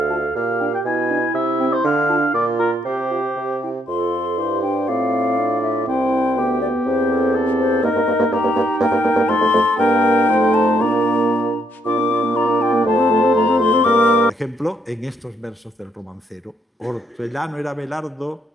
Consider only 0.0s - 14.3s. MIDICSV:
0, 0, Header, 1, 6, 480
1, 0, Start_track
1, 0, Tempo, 497512
1, 822, Time_signature, 2, 2, 24, 8
1, 2257, Tempo, 509771
1, 4657, Tempo, 489796
1, 9457, Tempo, 519931
1, 11377, Tempo, 497100
1, 13724, End_track
2, 0, Start_track
2, 0, Title_t, "Flute"
2, 0, Program_c, 0, 73
2, 97, Note_on_c, 0, 81, 33
2, 155, Note_off_c, 0, 81, 0
2, 575, Note_on_c, 0, 79, 38
2, 633, Note_off_c, 0, 79, 0
2, 1060, Note_on_c, 0, 80, 39
2, 1117, Note_off_c, 0, 80, 0
2, 1540, Note_on_c, 0, 79, 49
2, 1598, Note_off_c, 0, 79, 0
2, 2021, Note_on_c, 0, 81, 48
2, 2079, Note_off_c, 0, 81, 0
2, 2493, Note_on_c, 0, 82, 41
2, 2550, Note_off_c, 0, 82, 0
2, 2988, Note_on_c, 0, 79, 29
2, 3045, Note_off_c, 0, 79, 0
2, 3468, Note_on_c, 0, 79, 29
2, 3525, Note_off_c, 0, 79, 0
2, 3707, Note_on_c, 0, 84, 56
2, 4380, Note_off_c, 0, 84, 0
2, 4405, Note_on_c, 0, 79, 51
2, 4651, Note_on_c, 0, 77, 52
2, 4665, Note_off_c, 0, 79, 0
2, 5368, Note_off_c, 0, 77, 0
2, 5374, Note_on_c, 0, 76, 52
2, 5614, Note_off_c, 0, 76, 0
2, 5622, Note_on_c, 0, 79, 62
2, 6337, Note_off_c, 0, 79, 0
2, 6348, Note_on_c, 0, 74, 57
2, 6407, Note_off_c, 0, 74, 0
2, 6592, Note_on_c, 0, 72, 60
2, 7081, Note_off_c, 0, 72, 0
2, 7307, Note_on_c, 0, 72, 62
2, 7545, Note_on_c, 0, 75, 68
2, 7560, Note_off_c, 0, 72, 0
2, 8009, Note_off_c, 0, 75, 0
2, 8015, Note_on_c, 0, 82, 80
2, 8485, Note_off_c, 0, 82, 0
2, 8498, Note_on_c, 0, 79, 83
2, 8969, Note_on_c, 0, 84, 94
2, 8983, Note_off_c, 0, 79, 0
2, 9448, Note_off_c, 0, 84, 0
2, 9454, Note_on_c, 0, 79, 88
2, 10153, Note_on_c, 0, 81, 76
2, 10167, Note_off_c, 0, 79, 0
2, 10405, Note_on_c, 0, 82, 67
2, 10418, Note_off_c, 0, 81, 0
2, 11137, Note_off_c, 0, 82, 0
2, 11369, Note_on_c, 0, 86, 75
2, 11858, Note_on_c, 0, 82, 77
2, 11872, Note_off_c, 0, 86, 0
2, 12104, Note_on_c, 0, 79, 71
2, 12119, Note_off_c, 0, 82, 0
2, 12335, Note_off_c, 0, 79, 0
2, 12341, Note_on_c, 0, 81, 83
2, 12810, Note_off_c, 0, 81, 0
2, 12817, Note_on_c, 0, 82, 87
2, 13046, Note_off_c, 0, 82, 0
2, 13052, Note_on_c, 0, 84, 102
2, 13286, Note_on_c, 0, 86, 102
2, 13301, Note_off_c, 0, 84, 0
2, 13724, Note_off_c, 0, 86, 0
2, 13724, End_track
3, 0, Start_track
3, 0, Title_t, "Oboe"
3, 0, Program_c, 1, 68
3, 0, Note_on_c, 1, 77, 56
3, 307, Note_off_c, 1, 77, 0
3, 345, Note_on_c, 1, 77, 54
3, 697, Note_off_c, 1, 77, 0
3, 721, Note_on_c, 1, 79, 53
3, 771, Note_off_c, 1, 79, 0
3, 831, Note_on_c, 1, 80, 67
3, 1293, Note_off_c, 1, 80, 0
3, 1301, Note_on_c, 1, 76, 65
3, 1669, Note_on_c, 1, 72, 71
3, 1683, Note_off_c, 1, 76, 0
3, 1784, Note_off_c, 1, 72, 0
3, 1790, Note_on_c, 1, 77, 80
3, 2253, Note_off_c, 1, 77, 0
3, 2260, Note_on_c, 1, 74, 67
3, 2366, Note_off_c, 1, 74, 0
3, 2496, Note_on_c, 1, 70, 62
3, 2604, Note_off_c, 1, 70, 0
3, 2740, Note_on_c, 1, 67, 47
3, 3461, Note_off_c, 1, 67, 0
3, 4184, Note_on_c, 1, 72, 40
3, 4653, Note_on_c, 1, 74, 47
3, 4667, Note_off_c, 1, 72, 0
3, 5622, Note_off_c, 1, 74, 0
3, 5630, Note_on_c, 1, 72, 46
3, 6122, Note_on_c, 1, 67, 44
3, 6136, Note_off_c, 1, 72, 0
3, 7068, Note_on_c, 1, 69, 47
3, 7083, Note_off_c, 1, 67, 0
3, 7545, Note_off_c, 1, 69, 0
3, 7551, Note_on_c, 1, 70, 59
3, 8031, Note_on_c, 1, 67, 59
3, 8045, Note_off_c, 1, 70, 0
3, 8508, Note_on_c, 1, 70, 64
3, 8523, Note_off_c, 1, 67, 0
3, 8979, Note_on_c, 1, 69, 62
3, 8994, Note_off_c, 1, 70, 0
3, 9459, Note_off_c, 1, 69, 0
3, 9465, Note_on_c, 1, 70, 70
3, 9919, Note_off_c, 1, 70, 0
3, 9930, Note_on_c, 1, 72, 63
3, 10403, Note_on_c, 1, 74, 60
3, 10417, Note_off_c, 1, 72, 0
3, 11136, Note_off_c, 1, 74, 0
3, 11863, Note_on_c, 1, 74, 63
3, 12308, Note_off_c, 1, 74, 0
3, 12343, Note_on_c, 1, 72, 77
3, 13278, Note_off_c, 1, 72, 0
3, 13303, Note_on_c, 1, 70, 76
3, 13724, Note_off_c, 1, 70, 0
3, 13724, End_track
4, 0, Start_track
4, 0, Title_t, "Clarinet"
4, 0, Program_c, 2, 71
4, 0, Note_on_c, 2, 69, 44
4, 340, Note_on_c, 2, 67, 46
4, 354, Note_off_c, 2, 69, 0
4, 831, Note_on_c, 2, 64, 52
4, 845, Note_off_c, 2, 67, 0
4, 1783, Note_on_c, 2, 62, 48
4, 1798, Note_off_c, 2, 64, 0
4, 2257, Note_on_c, 2, 65, 56
4, 2271, Note_off_c, 2, 62, 0
4, 2732, Note_off_c, 2, 65, 0
4, 2738, Note_on_c, 2, 72, 44
4, 3459, Note_off_c, 2, 72, 0
4, 3714, Note_on_c, 2, 69, 34
4, 4185, Note_on_c, 2, 67, 36
4, 4199, Note_off_c, 2, 69, 0
4, 4651, Note_on_c, 2, 65, 37
4, 4665, Note_off_c, 2, 67, 0
4, 5620, Note_on_c, 2, 64, 38
4, 5634, Note_off_c, 2, 65, 0
4, 6113, Note_on_c, 2, 67, 44
4, 6128, Note_off_c, 2, 64, 0
4, 6587, Note_off_c, 2, 67, 0
4, 6593, Note_on_c, 2, 67, 43
4, 6833, Note_on_c, 2, 69, 46
4, 6848, Note_off_c, 2, 67, 0
4, 7071, Note_on_c, 2, 67, 50
4, 7086, Note_off_c, 2, 69, 0
4, 7535, Note_off_c, 2, 67, 0
4, 7541, Note_on_c, 2, 63, 51
4, 9289, Note_off_c, 2, 63, 0
4, 9455, Note_on_c, 2, 62, 62
4, 9911, Note_on_c, 2, 63, 56
4, 9925, Note_off_c, 2, 62, 0
4, 10387, Note_off_c, 2, 63, 0
4, 10393, Note_on_c, 2, 62, 50
4, 11116, Note_off_c, 2, 62, 0
4, 11365, Note_on_c, 2, 65, 50
4, 11491, Note_on_c, 2, 62, 45
4, 11505, Note_off_c, 2, 65, 0
4, 11607, Note_on_c, 2, 65, 46
4, 11621, Note_off_c, 2, 62, 0
4, 11724, Note_on_c, 2, 62, 43
4, 11738, Note_off_c, 2, 65, 0
4, 11847, Note_off_c, 2, 62, 0
4, 11853, Note_on_c, 2, 65, 51
4, 11978, Note_on_c, 2, 62, 47
4, 11992, Note_off_c, 2, 65, 0
4, 12096, Note_on_c, 2, 65, 51
4, 12111, Note_off_c, 2, 62, 0
4, 12216, Note_on_c, 2, 62, 49
4, 12231, Note_off_c, 2, 65, 0
4, 12330, Note_off_c, 2, 62, 0
4, 12336, Note_on_c, 2, 65, 60
4, 12456, Note_on_c, 2, 69, 55
4, 12471, Note_off_c, 2, 65, 0
4, 12574, Note_on_c, 2, 65, 57
4, 12588, Note_off_c, 2, 69, 0
4, 12695, Note_on_c, 2, 69, 53
4, 12709, Note_off_c, 2, 65, 0
4, 12803, Note_off_c, 2, 69, 0
4, 12809, Note_on_c, 2, 65, 62
4, 12934, Note_on_c, 2, 69, 57
4, 12948, Note_off_c, 2, 65, 0
4, 13053, Note_on_c, 2, 65, 57
4, 13067, Note_off_c, 2, 69, 0
4, 13173, Note_on_c, 2, 69, 57
4, 13187, Note_off_c, 2, 65, 0
4, 13275, Note_off_c, 2, 69, 0
4, 13281, Note_on_c, 2, 70, 63
4, 13724, Note_off_c, 2, 70, 0
4, 13724, End_track
5, 0, Start_track
5, 0, Title_t, "French horn"
5, 0, Program_c, 3, 60
5, 99, Note_on_c, 3, 65, 33
5, 187, Note_off_c, 3, 65, 0
5, 589, Note_on_c, 3, 62, 36
5, 674, Note_off_c, 3, 62, 0
5, 1062, Note_on_c, 3, 62, 42
5, 1147, Note_off_c, 3, 62, 0
5, 1543, Note_on_c, 3, 60, 45
5, 1629, Note_off_c, 3, 60, 0
5, 2021, Note_on_c, 3, 65, 51
5, 2106, Note_off_c, 3, 65, 0
5, 2498, Note_on_c, 3, 65, 37
5, 2584, Note_off_c, 3, 65, 0
5, 2979, Note_on_c, 3, 65, 31
5, 3068, Note_off_c, 3, 65, 0
5, 3477, Note_on_c, 3, 64, 26
5, 3563, Note_off_c, 3, 64, 0
5, 3715, Note_on_c, 3, 65, 38
5, 4179, Note_on_c, 3, 64, 40
5, 4193, Note_off_c, 3, 65, 0
5, 4422, Note_on_c, 3, 62, 38
5, 4436, Note_off_c, 3, 64, 0
5, 4660, Note_on_c, 3, 60, 38
5, 4675, Note_off_c, 3, 62, 0
5, 5140, Note_on_c, 3, 62, 41
5, 5154, Note_off_c, 3, 60, 0
5, 5615, Note_off_c, 3, 62, 0
5, 5621, Note_on_c, 3, 60, 40
5, 6105, Note_on_c, 3, 59, 42
5, 6120, Note_off_c, 3, 60, 0
5, 6346, Note_off_c, 3, 59, 0
5, 6352, Note_on_c, 3, 59, 45
5, 6586, Note_on_c, 3, 60, 45
5, 6601, Note_off_c, 3, 59, 0
5, 7061, Note_off_c, 3, 60, 0
5, 7067, Note_on_c, 3, 60, 46
5, 7535, Note_off_c, 3, 60, 0
5, 7542, Note_on_c, 3, 58, 65
5, 7597, Note_off_c, 3, 58, 0
5, 7664, Note_on_c, 3, 58, 45
5, 7717, Note_off_c, 3, 58, 0
5, 7782, Note_on_c, 3, 58, 46
5, 7836, Note_off_c, 3, 58, 0
5, 7898, Note_on_c, 3, 58, 68
5, 7953, Note_off_c, 3, 58, 0
5, 8016, Note_on_c, 3, 58, 46
5, 8071, Note_off_c, 3, 58, 0
5, 8138, Note_on_c, 3, 58, 46
5, 8193, Note_off_c, 3, 58, 0
5, 8254, Note_on_c, 3, 58, 57
5, 8309, Note_off_c, 3, 58, 0
5, 8498, Note_on_c, 3, 58, 65
5, 8552, Note_off_c, 3, 58, 0
5, 8620, Note_on_c, 3, 58, 53
5, 8672, Note_off_c, 3, 58, 0
5, 8732, Note_on_c, 3, 58, 51
5, 8786, Note_off_c, 3, 58, 0
5, 8850, Note_on_c, 3, 58, 71
5, 8904, Note_off_c, 3, 58, 0
5, 8974, Note_on_c, 3, 57, 46
5, 9028, Note_off_c, 3, 57, 0
5, 9095, Note_on_c, 3, 57, 48
5, 9149, Note_off_c, 3, 57, 0
5, 9217, Note_on_c, 3, 57, 67
5, 9270, Note_off_c, 3, 57, 0
5, 9448, Note_on_c, 3, 58, 64
5, 9921, Note_on_c, 3, 57, 57
5, 9935, Note_off_c, 3, 58, 0
5, 10407, Note_on_c, 3, 58, 51
5, 10421, Note_off_c, 3, 57, 0
5, 11138, Note_off_c, 3, 58, 0
5, 11373, Note_on_c, 3, 62, 54
5, 11495, Note_on_c, 3, 58, 45
5, 11509, Note_off_c, 3, 62, 0
5, 11616, Note_on_c, 3, 62, 46
5, 11630, Note_off_c, 3, 58, 0
5, 11731, Note_on_c, 3, 58, 46
5, 11746, Note_off_c, 3, 62, 0
5, 11847, Note_off_c, 3, 58, 0
5, 11853, Note_on_c, 3, 62, 49
5, 11967, Note_on_c, 3, 58, 48
5, 11982, Note_off_c, 3, 62, 0
5, 12090, Note_on_c, 3, 62, 50
5, 12104, Note_off_c, 3, 58, 0
5, 12213, Note_on_c, 3, 58, 55
5, 12228, Note_off_c, 3, 62, 0
5, 12328, Note_off_c, 3, 58, 0
5, 12334, Note_on_c, 3, 57, 62
5, 12452, Note_on_c, 3, 60, 54
5, 12466, Note_off_c, 3, 57, 0
5, 12570, Note_on_c, 3, 57, 57
5, 12584, Note_off_c, 3, 60, 0
5, 12695, Note_on_c, 3, 60, 55
5, 12710, Note_off_c, 3, 57, 0
5, 12811, Note_off_c, 3, 60, 0
5, 12817, Note_on_c, 3, 57, 60
5, 12933, Note_on_c, 3, 60, 53
5, 12947, Note_off_c, 3, 57, 0
5, 13066, Note_on_c, 3, 57, 58
5, 13080, Note_off_c, 3, 60, 0
5, 13176, Note_on_c, 3, 60, 58
5, 13190, Note_off_c, 3, 57, 0
5, 13285, Note_off_c, 3, 60, 0
5, 13291, Note_on_c, 3, 58, 71
5, 13724, Note_off_c, 3, 58, 0
5, 13724, End_track
6, 0, Start_track
6, 0, Title_t, "Bassoon"
6, 0, Program_c, 4, 70
6, 0, Note_on_c, 4, 38, 41
6, 263, Note_off_c, 4, 38, 0
6, 345, Note_on_c, 4, 46, 40
6, 743, Note_off_c, 4, 46, 0
6, 818, Note_on_c, 4, 47, 44
6, 1215, Note_off_c, 4, 47, 0
6, 1298, Note_on_c, 4, 48, 48
6, 1699, Note_off_c, 4, 48, 0
6, 1780, Note_on_c, 4, 50, 65
6, 2177, Note_off_c, 4, 50, 0
6, 2258, Note_on_c, 4, 46, 54
6, 2655, Note_off_c, 4, 46, 0
6, 2737, Note_on_c, 4, 48, 42
6, 3148, Note_off_c, 4, 48, 0
6, 3228, Note_on_c, 4, 48, 32
6, 3633, Note_off_c, 4, 48, 0
6, 3706, Note_on_c, 4, 41, 35
6, 4180, Note_on_c, 4, 43, 36
6, 4194, Note_off_c, 4, 41, 0
6, 4655, Note_on_c, 4, 45, 41
6, 4669, Note_off_c, 4, 43, 0
6, 5619, Note_off_c, 4, 45, 0
6, 5625, Note_on_c, 4, 36, 39
6, 6114, Note_on_c, 4, 38, 40
6, 6128, Note_off_c, 4, 36, 0
6, 6451, Note_off_c, 4, 38, 0
6, 6593, Note_on_c, 4, 40, 50
6, 7526, Note_off_c, 4, 40, 0
6, 7542, Note_on_c, 4, 43, 58
6, 7597, Note_off_c, 4, 43, 0
6, 7666, Note_on_c, 4, 43, 45
6, 7719, Note_off_c, 4, 43, 0
6, 7777, Note_on_c, 4, 43, 41
6, 7832, Note_off_c, 4, 43, 0
6, 7895, Note_on_c, 4, 43, 66
6, 7951, Note_off_c, 4, 43, 0
6, 8023, Note_on_c, 4, 43, 46
6, 8076, Note_off_c, 4, 43, 0
6, 8137, Note_on_c, 4, 43, 53
6, 8192, Note_off_c, 4, 43, 0
6, 8258, Note_on_c, 4, 43, 65
6, 8312, Note_off_c, 4, 43, 0
6, 8496, Note_on_c, 4, 43, 70
6, 8549, Note_off_c, 4, 43, 0
6, 8602, Note_on_c, 4, 43, 48
6, 8659, Note_off_c, 4, 43, 0
6, 8730, Note_on_c, 4, 43, 47
6, 8784, Note_off_c, 4, 43, 0
6, 8840, Note_on_c, 4, 43, 68
6, 8897, Note_off_c, 4, 43, 0
6, 8969, Note_on_c, 4, 41, 46
6, 9024, Note_off_c, 4, 41, 0
6, 9085, Note_on_c, 4, 41, 52
6, 9141, Note_off_c, 4, 41, 0
6, 9210, Note_on_c, 4, 41, 72
6, 9265, Note_off_c, 4, 41, 0
6, 9455, Note_on_c, 4, 43, 60
6, 9890, Note_off_c, 4, 43, 0
6, 9921, Note_on_c, 4, 41, 53
6, 10401, Note_on_c, 4, 46, 50
6, 10415, Note_off_c, 4, 41, 0
6, 11135, Note_off_c, 4, 46, 0
6, 11371, Note_on_c, 4, 46, 57
6, 12334, Note_on_c, 4, 41, 66
6, 12348, Note_off_c, 4, 46, 0
6, 13293, Note_off_c, 4, 41, 0
6, 13298, Note_on_c, 4, 43, 66
6, 13724, Note_off_c, 4, 43, 0
6, 13724, End_track
0, 0, End_of_file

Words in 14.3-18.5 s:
ejemplo, en estos versos del romancero. Hortelano era Belardo